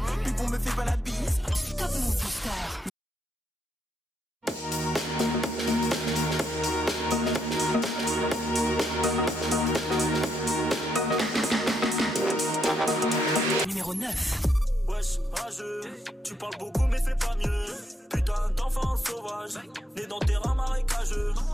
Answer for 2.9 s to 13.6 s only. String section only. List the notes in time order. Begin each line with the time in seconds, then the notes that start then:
4.47 D#2 D#3 F#4 A#4
12.15 D#3 D#4 F#4 A#4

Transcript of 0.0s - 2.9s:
Pipon me fait pas la bise. Top Move Booster.